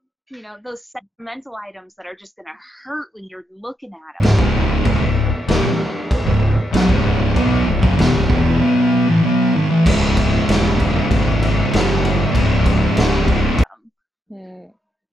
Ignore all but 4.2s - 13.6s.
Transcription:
4.22 fingered electric bass C#1, distorted electric guitar C#2 G#2, snare, crash
4.39 fingered electric bass C#1, distorted electric guitar C#2 G#2 C#3, kick
4.85 fingered electric bass C#1, distorted electric guitar C#2 G#2, kick, crash
5.01 fingered electric bass C#1, distorted electric guitar C#2 G#2
5.48 fingered electric bass D#1, distorted electric guitar D#2 A#2, snare, crash
5.65 muted fingered electric bass stroke, muted distorted electric guitar stroke
6.11 kick, crash
6.26 fingered electric bass C#1, distorted electric guitar C#2 G#2
6.73 fingered electric bass B1, distorted electric guitar B2 F#3, snare, crash
6.89 fingered electric bass C#1, distorted electric guitar C#2 G#2 C#3, kick
7.36 fingered electric bass B1, distorted electric guitar B2 F#3 B3, kick, crash
7.66 fingered electric bass C#1, distorted electric guitar C#2 G#2
7.82 fingered electric bass F#1, distorted electric guitar F#2 C#3, kick
7.97 fingered electric bass E1, distorted electric guitar E2 B2, snare, crash
8.13 fingered electric bass C#1, distorted electric guitar C#2 G#2
8.28 fingered electric bass E1, distorted electric guitar E2 B2 E3, kick
8.59 distorted electric guitar B2 F#3 B3
9.08 distorted electric guitar A2 E3
9.22 distorted electric guitar B2 F#3 B3
9.53 distorted electric guitar G#2 D#3
9.69 distorted electric guitar A2 E3
9.85 fingered electric bass C#1, distorted electric guitar C#2 G#2, kick, crash
9.89 distorted electric guitar C#3
10.17 kick, crash
10.48 fingered electric bass E1, snare, crash
10.78 distorted electric guitar C#2 G#2 C#3, kick, crash
11.10 fingered electric bass G#1, kick, crash
11.43 crash
11.71 fingered electric bass F#1, distorted electric guitar C#2 G#2 C#3, snare, crash
12.05 crash
12.33 fingered electric bass C#1, distorted electric guitar C#2 G#2 C#3, kick, crash
12.66 kick, crash
12.97 fingered electric bass C#1, snare, crash
13.26 distorted electric guitar C#2 G#2 C#3, kick, crash
13.58 fingered electric bass E1, kick, crash

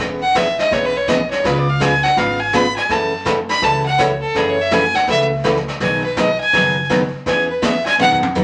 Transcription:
0.00 upright bass E1, steel-string acoustic guitar E3 B3 C#4 G#4
0.22 fiddle F#5
0.35 steel-string acoustic guitar E3 B3 C#4 G#4, fiddle E5, kick, snare, hi-hat pedal
0.59 fiddle D#5, snare
0.71 upright bass B1, steel-string acoustic guitar E3 B3 C#4 G#4, fiddle C#5, brush sweep, kick, snare
0.85 fiddle B4
0.97 fiddle C#5
1.08 steel-string acoustic guitar E3 B3 C#4 G#4, fiddle D#5, kick, snare, hi-hat pedal
1.30 fiddle C#5, snare
1.44 upright bass C#2, steel-string acoustic guitar C#3 G#3 B3 F4 G#4, fiddle B4, brush sweep, kick, snare
1.58 fiddle D5
1.70 fiddle F5
1.80 steel-string acoustic guitar C#3 G#3 B3 F4 G#4, fiddle G#5, kick, snare, hi-hat pedal
2.03 fiddle F#5, snare
2.16 upright bass G#1, steel-string acoustic guitar C#3 G#3 B3 F4 G#4, fiddle F5, brush sweep, kick, snare
2.40 fiddle G#5
2.53 steel-string acoustic guitar C#3 G#3 B3 F4 G#4, fiddle B5, kick, snare, hi-hat pedal
2.76 fiddle G#5, snare
2.89 upright bass F#2, steel-string acoustic guitar C#3 E3 A3 C#4 F#4, fiddle A5, brush sweep, kick, snare
3.25 steel-string acoustic guitar C#3 E3 A3 C#4 F#4, kick, snare, hi-hat pedal
3.49 fiddle B5, snare
3.61 upright bass C#2, steel-string acoustic guitar C#3 E3 A3 C#4 F#4, fiddle A5, brush sweep, kick, snare
3.86 fiddle F#5
3.98 steel-string acoustic guitar C#3 E3 A3 C#4 F#4, fiddle C#5, kick, snare, hi-hat pedal
4.21 fiddle A4
4.35 upright bass F#2, steel-string acoustic guitar C#3 E3 A3 C#4 F#4, fiddle G#4, brush sweep, kick, snare
4.49 fiddle C#5
4.61 fiddle E5
4.71 steel-string acoustic guitar C#3 E3 A3 C#4 F#4, fiddle G#5, kick, snare, hi-hat pedal
4.94 fiddle F#5, snare
5.07 upright bass C#2, steel-string acoustic guitar C#3 E3 A3 C#4 F#4, fiddle E5, brush sweep, kick, snare
5.44 steel-string acoustic guitar C#3 E3 A3 C#4 F#4, kick, snare, hi-hat pedal
5.56 snare
5.68 snare
5.80 upright bass B1, steel-string acoustic guitar B2 D#3 F#3 B3 D#4 G#4, fiddle G#5, brush sweep, kick, snare
6.05 fiddle B4
6.17 steel-string acoustic guitar B2 D#3 F#3 B3 D#4 G#4, fiddle D#5, kick, snare, hi-hat pedal
6.40 fiddle G#5
6.53 upright bass F#1, steel-string acoustic guitar B2 D#3 F#3 B3 D#4 G#4, brush sweep, kick, snare
6.89 steel-string acoustic guitar B2 D#3 F#3 B3 D#4 G#4, kick, snare, hi-hat pedal
7.26 upright bass E2, steel-string acoustic guitar E3 B3 C#4 G#4, fiddle G#5, brush sweep, kick, snare
7.49 fiddle B4
7.62 steel-string acoustic guitar E3 B3 C#4 G#4, fiddle E5, kick, snare, hi-hat pedal
7.85 fiddle G#5, snare
7.99 upright bass B1, steel-string acoustic guitar B2 D#3 F#3 B3 D#4 G#4, fiddle F#5, high tom
8.11 floor tom
8.23 high tom
8.35 steel-string acoustic guitar B2 D#3 F#3 B3 D#4 G#4, floor tom, hi-hat pedal

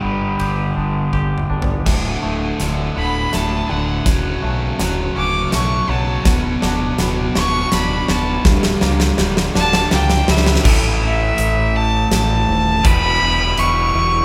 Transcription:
Already playing: clean electric guitar G2, overdriven electric guitar G2 D3 G3 B3 D4 G4
0.03 fingered electric bass G1, clean electric guitar B3
0.40 fingered electric bass G1, clean electric guitar G4, ride
0.76 fingered electric bass G1, clean electric guitar D4
1.13 fingered electric bass G1, clean electric guitar G4, kick
1.38 mid tom
1.50 fingered electric bass G1, clean electric guitar D4
1.62 floor tom
1.86 fingered electric bass D1, distorted electric guitar D2 A2 D3, clean electric guitar D2, kick, snare, crash
2.22 fingered electric bass D1, distorted electric guitar D2 A2 D3, clean electric guitar A3
2.59 fingered electric bass D1, distorted electric guitar D2 A2 D3, clean electric guitar D3, snare, closed hi-hat
2.95 fingered electric bass D1, distorted electric guitar D2 A2 D3, clean electric guitar B3, violin B5
3.32 fingered electric bass D1, distorted electric guitar D2 A2 D3, clean electric guitar A3, violin A5, snare, closed hi-hat
3.69 fingered electric bass D1, distorted electric guitar D2 A2 D3, clean electric guitar D3, violin F#5
4.05 fingered electric bass D1, distorted electric guitar F#2 C#3 F#3, clean electric guitar F#2, kick, snare, closed hi-hat
4.42 fingered electric bass B1, distorted electric guitar F#2 C#3 F#3, clean electric guitar A3
4.79 fingered electric bass D1, distorted electric guitar F#2 C#3 F#3, clean electric guitar F#3, snare, closed hi-hat
5.15 fingered electric bass D1, distorted electric guitar F#2 C#3 F#3, clean electric guitar C#4, violin D6
5.51 fingered electric bass B1, distorted electric guitar F#2 C#3 F#3, clean electric guitar A3, violin C#6, snare, closed hi-hat
5.88 fingered electric bass B1, distorted electric guitar F#2 C#3 F#3, clean electric guitar F#3, violin A5
6.24 fingered electric bass D1, distorted electric guitar B2 F#3 B3, clean electric guitar B2, kick, snare, closed hi-hat
6.61 fingered electric bass D1, distorted electric guitar B2 F#3 B3, clean electric guitar D4, snare
6.98 fingered electric bass D1, distorted electric guitar B2 F#3 B3, clean electric guitar B3, snare, closed hi-hat
7.34 fingered electric bass D1, distorted electric guitar B2 F#3 B3, clean electric guitar F#4, violin C#6, snare
7.71 fingered electric bass D1, distorted electric guitar B2 F#3 B3, clean electric guitar D4, violin B5, snare, closed hi-hat
8.08 fingered electric bass D1, distorted electric guitar B2 F#3 B3, clean electric guitar B3, violin A5, snare
8.44 fingered electric bass D1, distorted electric guitar G2 D3 G3, clean electric guitar G2, kick, snare
8.63 snare
8.81 fingered electric bass C#2, distorted electric guitar G2 D3 G3, clean electric guitar A#3, snare
9.00 snare
9.18 fingered electric bass D1, distorted electric guitar G2 D3 G3, clean electric guitar G3, snare
9.37 snare
9.54 fingered electric bass D1, distorted electric guitar G2 D3 G3, clean electric guitar D4, violin A5, snare
9.73 snare
9.91 fingered electric bass C#2, distorted electric guitar G2 D3 G3, clean electric guitar A#3, violin G5, snare
10.10 snare
10.27 fingered electric bass C#2, distorted electric guitar G2 D3 G3, clean electric guitar G3, violin E5, snare
10.37 snare
10.46 snare
10.56 snare
10.64 fingered electric bass A1, overdriven electric guitar A2 E3 A3 C#4 E4 A4, kick, crash
11.03 violin E5
11.38 fingered electric bass A1, closed hi-hat
11.76 violin A5
12.11 fingered electric bass A1, violin A5, snare, closed hi-hat
12.48 fingered electric bass D#1
12.83 fingered electric bass E1, overdriven electric guitar E2 B2 E3 G3 B3 E4, violin B5, kick, closed hi-hat
13.21 fingered electric bass E1
13.58 fingered electric bass E1, violin C#6, closed hi-hat
13.95 fingered electric bass E1

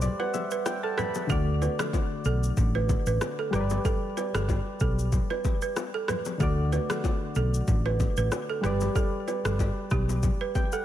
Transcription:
Already playing: synth keys G3 G4 B4 C5 D5
0.02 synth keys D5, low conga, shaker
0.19 balafon B4, synth keys F#5, high bongo
0.34 synth keys E5, low bongo, shaker
0.51 balafon B4, shaker
0.66 synth keys G5, cross-stick, high bongo, shaker
0.83 balafon A4, synth keys A5
0.98 balafon B4, synth keys B5, cross-stick, low conga, shaker
1.15 low bongo, shaker
1.27 fingered electric bass D2, synth keys D3 A3 F#4, balafon A4, kick, low conga, shaker
1.32 synth keys D5
1.62 balafon B4, high bongo, shaker
1.79 balafon A4, cross-stick, low bongo, shaker
1.93 kick, high bongo, shaker
2.25 fingered electric bass B1, balafon A4, shaker
2.43 shaker
2.57 fingered electric bass A1, kick, low conga, shaker
2.75 balafon B4, high bongo
2.89 kick, low bongo, shaker
3.06 fingered electric bass A1, balafon B4, shaker
3.21 cross-stick, high bongo, shaker
3.39 balafon A4
3.51 fingered electric bass G1, synth keys G3 G4 A#4, balafon B4, cross-stick, low conga, shaker
3.56 synth keys D5
3.60 synth keys B4
3.70 low bongo, shaker
3.85 balafon A4, kick, low conga, shaker
4.17 balafon B4, high bongo, shaker
4.34 fingered electric bass G1, balafon A4, cross-stick, low bongo, shaker
4.49 kick, high bongo, shaker
4.80 fingered electric bass B1, balafon A4, kick, shaker
4.99 shaker
5.12 kick, low conga, shaker
5.30 balafon B4, high bongo
5.45 kick, low bongo, shaker
5.62 balafon B4, shaker
5.76 cross-stick, high bongo, shaker
5.94 balafon A4
6.08 balafon B4, cross-stick, low conga, shaker
6.25 low bongo, shaker
6.38 fingered electric bass D2, synth keys D3 A3 F#4, balafon A4, kick, low conga, shaker
6.43 synth keys D5
6.72 balafon B4, high bongo, shaker
6.90 balafon A4, cross-stick, low bongo, shaker
7.04 kick, high bongo, shaker
7.35 fingered electric bass B1, balafon A4, shaker
7.54 shaker
7.68 fingered electric bass A1, kick, low conga, shaker
7.86 balafon B4, high bongo
8.00 kick, low bongo, shaker
8.17 fingered electric bass A1, balafon B4, shaker
8.32 cross-stick, high bongo, shaker
8.49 balafon A4
8.61 fingered electric bass G1, synth keys G3 G4 B4, balafon B4, cross-stick, low conga, shaker
8.66 synth keys D5
8.81 low bongo, shaker
8.96 balafon A4, kick, low conga, shaker
9.28 balafon B4, high bongo, shaker
9.45 fingered electric bass G1, balafon A4, cross-stick, low bongo, shaker
9.59 kick, high bongo, shaker
9.90 fingered electric bass B1, balafon G4, kick, cross-stick, shaker
10.09 low bongo, shaker
10.23 kick, low conga, shaker
10.41 balafon B4
10.55 synth keys G5, kick, low bongo, shaker
10.72 balafon A4, synth keys F#5, shaker

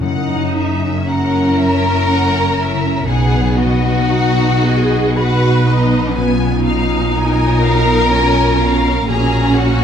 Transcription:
Already playing: harp A#3 F#4 C#5
0.00 double bass section F#1, timpani F#2, cello section F#2, harp F#2, french horn section C#4 E4, viola section D#4, violin section F#5
0.36 harp C#3
0.55 violin section E5
0.72 harp C#4
1.06 viola section C#4, harp F#4, violin section A#4 F#5, flute A#5
1.41 harp E5
1.59 violin section E5
1.74 harp C#5
2.08 harp E5, violin section F#5
2.40 harp F#4
2.58 violin section E5
2.73 harp C#3
3.07 double bass section B1, harp B2, cello section B2, viola section B3, french horn section B3 D#4, violin section G#4 F#5, flute G#5
3.41 harp F#3
3.56 violin section F#4 D#5, flute F#5
3.75 harp B3
4.09 viola section D#4, harp F#4, violin section F#5
4.44 harp D#5
4.63 viola section G#4, violin section D#5
4.81 harp B4
5.16 viola section F#4, violin section B4 F#5, harp D#5, flute B5
5.51 harp F#4
5.68 viola section D#4, violin section D#5
5.85 harp F#3
6.16 harp B2, viola section B3, french horn section C#4 F4, violin section G#5
6.49 harp B3
6.66 viola section D#4, violin section F5
6.82 harp C#4
7.15 harp F4, violin section A#4 G#5, flute A#5
7.47 harp C#5
7.64 violin section F5
7.80 harp F4
8.11 viola section C#4, harp C#5, violin section G#5
8.44 harp F4
8.60 violin section F5
8.76 harp B3
9.07 double bass section A#1, cello section A#2, harp A#2, viola section C#4, french horn section F#4, violin section G#4 A#5, flute G#5
9.40 harp A#3
9.55 violin section F#4 F#5, flute F#5
9.72 harp C#4

